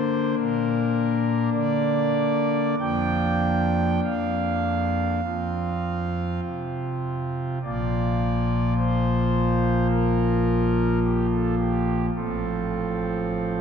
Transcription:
Already playing: D3 A#3 D4 C5
0.38 A#2 A#4
1.53 D3 D5
2.80 F2 F3 A#3 D4 G5
4.04 F2 F5
5.24 F2 F3 C4 F4
6.45 C3
7.63 A#1 A#2 F3 A#3 F4 D5
8.78 C5
9.91 A#4
11.03 G4
11.32 A4
11.59 G4
12.15 A1 A2 F3 C4 F4 A4

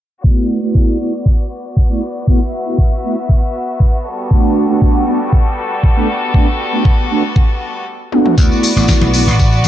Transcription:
0.24 A3 B3 E4 F#4 D5, kick
0.62 A3 B3 E4 F#4
0.75 kick
1.00 A3 B3 E4 F#4
1.26 kick
1.77 kick
1.89 A3 B3 E4 B4
2.27 A3 B3 E4 F#4 E5, kick
2.65 A3 B3 E4 F#4
2.78 kick
3.03 A3 B3 E4 F#4
3.29 kick
3.80 kick
4.05 G3 A4
4.30 A3 B3 D4 F#4, kick
4.69 A3 B3 D4 F#4
4.82 kick
5.07 A3 B3 D4 F#4
5.33 kick
5.83 kick
5.96 A3 B3 D4 A4
6.34 A3 B3 D4 F#4, kick
6.72 A3 B3 D4 F#4
6.85 kick
7.10 A3 B3 D4 F#4
7.36 kick
8.12 A3 B3 D4 F#4, high tom
8.26 mid tom
8.37 D2 A3 B3 E4 F#4 D5, kick, tambourine
8.52 tambourine
8.63 open hi-hat, tambourine
8.75 A1 A3 B3 E4 F#4, tambourine
8.88 kick, snare, tambourine
9.01 B1, tambourine, muted conga
9.13 A3 B3 E4 F#4, open hi-hat, tambourine
9.27 A1, tambourine
9.39 kick, tambourine
9.52 tambourine
9.64 B1, tambourine, muted conga, high conga

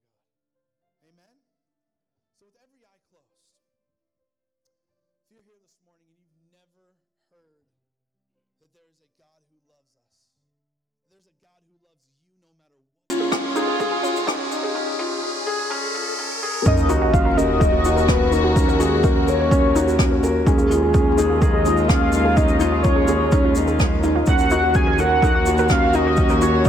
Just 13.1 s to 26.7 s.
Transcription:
Already playing: D#3 A#3 C#4 C#5, riser
13.10 F4
13.18 F4 G#4
13.23 G#3
13.32 C#4, kick, cross-stick, shaker
13.56 D#4 G#4, shaker
13.68 F4
13.80 G#4, kick, shaker
13.91 G#4
14.03 C#4 F4, shaker
14.16 shaker
14.27 C#4 D#4, kick, cross-stick, shaker
14.39 F4
14.51 D#4, shaker
14.63 G#4
14.75 C#4
14.99 F4
15.23 C#4
15.47 G#4
15.70 C#4
15.95 F4
16.18 C#4
16.43 G#4
16.66 D#2 C#4 D#5, kick, sub drop, shaker
16.77 shaker
16.89 D#4 F#4, shaker
17.01 A#3 F#4
17.08 F#4
17.14 C#4 F5, kick, shaker
17.25 A#4
17.37 C#4 A#4 D#5, shaker
17.60 D#4 A#4, kick, shaker
17.72 F#4
17.85 F#4, shaker
17.96 A#4, shaker
18.08 C#4 B4, kick, cross-stick, shaker
18.32 D#4 A#4, shaker
18.44 F#4
18.56 C#4, kick, shaker
18.68 A#4, shaker
18.80 C#4 F#4 G#4, shaker
19.03 C#4 D#4 A#4, kick, shaker
19.16 F#4
19.28 A#4 C#5, shaker
19.40 A#4
19.51 C#4, kick, shaker
19.75 D#4 F#4, shaker
19.88 F#4, shaker
19.99 C#4, kick, cross-stick, shaker
20.11 A#4
20.23 C#4 A#4, shaker
20.47 D#2 C#4 D#4 G#4, kick, shaker
20.58 F4, shaker
20.67 G#3 F4
20.71 F4, shaker
20.82 G#4
20.94 C#4, kick, shaker
21.18 D#4 G#4, shaker
21.30 F4
21.41 G#4 D#5, kick, shaker
21.54 G#4
21.65 C#4 F4, shaker
21.77 shaker
21.88 C#4 D#4 F5, kick, cross-stick, shaker
22.01 F4
22.12 D#4, shaker
22.25 G#4
22.36 C#4 D#5, kick, shaker
22.48 shaker
22.60 D#4 F4, shaker
22.72 F4
22.83 C#4 C#5, kick, shaker
22.96 G#4
23.08 C#4 G#4, shaker
23.32 C#4 D#4, kick, shaker
23.45 F4
23.55 D#4, shaker
23.67 G#4, shaker
23.79 C#4 D#4, kick, cross-stick, shaker
24.03 D#4, shaker
24.15 F4
24.26 D#2 D#3 C#4 F#5, kick, shaker
24.35 A#3, shaker
24.50 D#4 F#4, shaker
24.63 F#4
24.74 C#4 G#5, kick, shaker
24.87 A#4
24.98 C#4 A#4 F#5, shaker
25.07 F#4
25.22 D#4 A#4, kick, shaker
25.35 F#4
25.46 F#4, shaker
25.57 A#4, shaker
25.68 C#4 F5, kick, cross-stick, shaker
25.93 C#4 D#4 D#5, shaker
26.07 F#4
26.16 C#4, kick, shaker
26.29 A#4, shaker
26.41 C#4 F#4 C#5, shaker
26.65 shaker

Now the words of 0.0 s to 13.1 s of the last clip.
God. Amen? So, with every eye closed, if you're here this morning and you've never heard that there is a God who loves us, there's a God who loves you no matter what